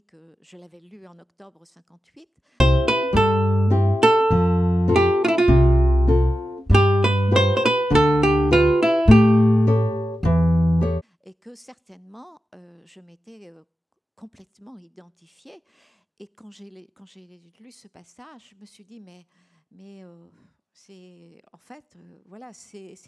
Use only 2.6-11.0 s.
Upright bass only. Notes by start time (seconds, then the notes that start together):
Already playing: C2
3.14 G2
4.31 F2
5.48 C2
6.70 G2
7.91 D2
9.08 A2
10.23 E2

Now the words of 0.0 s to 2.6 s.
que je l'avais lu en octobre 58